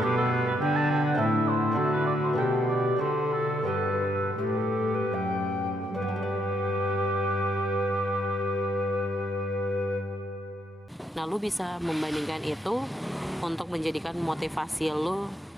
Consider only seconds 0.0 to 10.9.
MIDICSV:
0, 0, Header, 1, 5, 480
1, 0, Start_track
1, 0, Key_signature, 1, "major"
1, 0, Tempo, 587659
1, 25, Time_signature, 3, 2, 24, 8
1, 1946, Tempo, 645856
1, 2906, Tempo, 705882
1, 3386, Tempo, 751880
1, 3866, Tempo, 811908
1, 4346, Tempo, 831025
1, 7199, End_track
2, 0, Start_track
2, 0, Title_t, "Oboe"
2, 0, Program_c, 0, 68
2, 24, Note_on_c, 0, 67, 89
2, 139, Note_off_c, 0, 67, 0
2, 144, Note_on_c, 0, 69, 82
2, 251, Note_off_c, 0, 69, 0
2, 390, Note_on_c, 0, 71, 72
2, 441, Note_off_c, 0, 71, 0
2, 496, Note_on_c, 0, 79, 90
2, 622, Note_on_c, 0, 81, 81
2, 634, Note_off_c, 0, 79, 0
2, 731, Note_off_c, 0, 81, 0
2, 736, Note_on_c, 0, 79, 82
2, 849, Note_off_c, 0, 79, 0
2, 854, Note_on_c, 0, 78, 74
2, 964, Note_on_c, 0, 76, 85
2, 977, Note_off_c, 0, 78, 0
2, 1211, Note_on_c, 0, 72, 73
2, 1223, Note_off_c, 0, 76, 0
2, 1455, Note_on_c, 0, 69, 84
2, 1467, Note_off_c, 0, 72, 0
2, 1574, Note_off_c, 0, 69, 0
2, 1578, Note_on_c, 0, 71, 62
2, 1681, Note_off_c, 0, 71, 0
2, 1686, Note_on_c, 0, 74, 73
2, 1744, Note_off_c, 0, 74, 0
2, 1822, Note_on_c, 0, 72, 61
2, 1878, Note_off_c, 0, 72, 0
2, 1942, Note_on_c, 0, 79, 68
2, 2047, Note_off_c, 0, 79, 0
2, 2171, Note_on_c, 0, 74, 65
2, 2407, Note_on_c, 0, 72, 71
2, 2418, Note_off_c, 0, 74, 0
2, 2652, Note_on_c, 0, 69, 61
2, 2663, Note_off_c, 0, 72, 0
2, 2896, Note_off_c, 0, 69, 0
2, 2901, Note_on_c, 0, 69, 66
2, 3207, Note_off_c, 0, 69, 0
2, 3387, Note_on_c, 0, 67, 53
2, 4079, Note_off_c, 0, 67, 0
2, 4344, Note_on_c, 0, 67, 73
2, 6666, Note_off_c, 0, 67, 0
2, 7199, End_track
3, 0, Start_track
3, 0, Title_t, "Recorder"
3, 0, Program_c, 1, 74
3, 26, Note_on_c, 1, 71, 71
3, 509, Note_on_c, 1, 62, 66
3, 522, Note_off_c, 1, 71, 0
3, 973, Note_off_c, 1, 62, 0
3, 978, Note_on_c, 1, 64, 58
3, 1446, Note_on_c, 1, 66, 60
3, 1459, Note_off_c, 1, 64, 0
3, 1940, Note_on_c, 1, 69, 59
3, 1952, Note_off_c, 1, 66, 0
3, 1977, Note_on_c, 1, 67, 64
3, 1984, Note_off_c, 1, 69, 0
3, 2403, Note_off_c, 1, 67, 0
3, 2407, Note_on_c, 1, 69, 55
3, 2903, Note_on_c, 1, 71, 53
3, 2914, Note_off_c, 1, 69, 0
3, 3336, Note_off_c, 1, 71, 0
3, 3387, Note_on_c, 1, 67, 50
3, 3510, Note_on_c, 1, 69, 48
3, 3520, Note_off_c, 1, 67, 0
3, 3748, Note_on_c, 1, 71, 51
3, 3758, Note_off_c, 1, 69, 0
3, 3873, Note_on_c, 1, 79, 54
3, 3882, Note_off_c, 1, 71, 0
3, 4197, Note_off_c, 1, 79, 0
3, 4351, Note_on_c, 1, 71, 49
3, 6673, Note_off_c, 1, 71, 0
3, 7199, End_track
4, 0, Start_track
4, 0, Title_t, "Lute"
4, 0, Program_c, 2, 24
4, 0, Note_on_c, 2, 59, 50
4, 0, Note_on_c, 2, 62, 51
4, 14, Note_on_c, 2, 67, 55
4, 23, Note_on_c, 2, 47, 56
4, 466, Note_off_c, 2, 47, 0
4, 504, Note_on_c, 2, 50, 55
4, 924, Note_off_c, 2, 59, 0
4, 930, Note_off_c, 2, 62, 0
4, 935, Note_on_c, 2, 60, 45
4, 938, Note_off_c, 2, 67, 0
4, 941, Note_off_c, 2, 50, 0
4, 943, Note_on_c, 2, 64, 44
4, 959, Note_on_c, 2, 69, 44
4, 966, Note_on_c, 2, 45, 54
4, 1402, Note_on_c, 2, 57, 47
4, 1408, Note_off_c, 2, 60, 0
4, 1412, Note_on_c, 2, 62, 43
4, 1415, Note_off_c, 2, 45, 0
4, 1421, Note_off_c, 2, 64, 0
4, 1426, Note_on_c, 2, 66, 42
4, 1429, Note_off_c, 2, 69, 0
4, 1435, Note_on_c, 2, 50, 48
4, 1903, Note_off_c, 2, 62, 0
4, 1906, Note_off_c, 2, 50, 0
4, 1906, Note_off_c, 2, 57, 0
4, 1906, Note_on_c, 2, 59, 42
4, 1918, Note_off_c, 2, 66, 0
4, 1921, Note_on_c, 2, 62, 38
4, 1931, Note_on_c, 2, 67, 39
4, 1943, Note_on_c, 2, 47, 46
4, 2379, Note_on_c, 2, 57, 36
4, 2381, Note_off_c, 2, 59, 0
4, 2382, Note_off_c, 2, 47, 0
4, 2383, Note_off_c, 2, 62, 0
4, 2392, Note_on_c, 2, 62, 37
4, 2393, Note_off_c, 2, 67, 0
4, 2399, Note_on_c, 2, 66, 36
4, 2411, Note_on_c, 2, 50, 40
4, 2874, Note_off_c, 2, 57, 0
4, 2874, Note_off_c, 2, 62, 0
4, 2876, Note_off_c, 2, 50, 0
4, 2877, Note_on_c, 2, 59, 35
4, 2884, Note_off_c, 2, 66, 0
4, 2888, Note_on_c, 2, 62, 37
4, 2898, Note_on_c, 2, 67, 33
4, 2909, Note_on_c, 2, 43, 44
4, 3358, Note_off_c, 2, 59, 0
4, 3361, Note_off_c, 2, 43, 0
4, 3363, Note_off_c, 2, 62, 0
4, 3390, Note_on_c, 2, 45, 35
4, 3843, Note_off_c, 2, 45, 0
4, 3866, Note_on_c, 2, 42, 36
4, 4319, Note_off_c, 2, 67, 0
4, 4323, Note_off_c, 2, 42, 0
4, 4347, Note_on_c, 2, 55, 41
4, 4390, Note_on_c, 2, 59, 44
4, 4427, Note_on_c, 2, 62, 46
4, 4471, Note_on_c, 2, 67, 42
4, 4507, Note_off_c, 2, 67, 0
4, 4509, Note_on_c, 2, 74, 49
4, 6669, Note_off_c, 2, 55, 0
4, 6712, Note_off_c, 2, 59, 0
4, 6749, Note_off_c, 2, 62, 0
4, 6831, Note_off_c, 2, 74, 0
4, 7199, End_track
5, 0, Start_track
5, 0, Title_t, "Cello"
5, 0, Program_c, 3, 42
5, 24, Note_on_c, 3, 47, 72
5, 490, Note_off_c, 3, 47, 0
5, 497, Note_on_c, 3, 50, 74
5, 961, Note_off_c, 3, 50, 0
5, 968, Note_on_c, 3, 45, 58
5, 1448, Note_on_c, 3, 50, 65
5, 1460, Note_off_c, 3, 45, 0
5, 1940, Note_off_c, 3, 50, 0
5, 1945, Note_on_c, 3, 47, 55
5, 2404, Note_off_c, 3, 47, 0
5, 2414, Note_on_c, 3, 50, 49
5, 2897, Note_off_c, 3, 50, 0
5, 2907, Note_on_c, 3, 43, 52
5, 3378, Note_off_c, 3, 43, 0
5, 3386, Note_on_c, 3, 45, 50
5, 3857, Note_off_c, 3, 45, 0
5, 3864, Note_on_c, 3, 42, 48
5, 4336, Note_off_c, 3, 42, 0
5, 4346, Note_on_c, 3, 43, 55
5, 6668, Note_off_c, 3, 43, 0
5, 7199, End_track
0, 0, End_of_file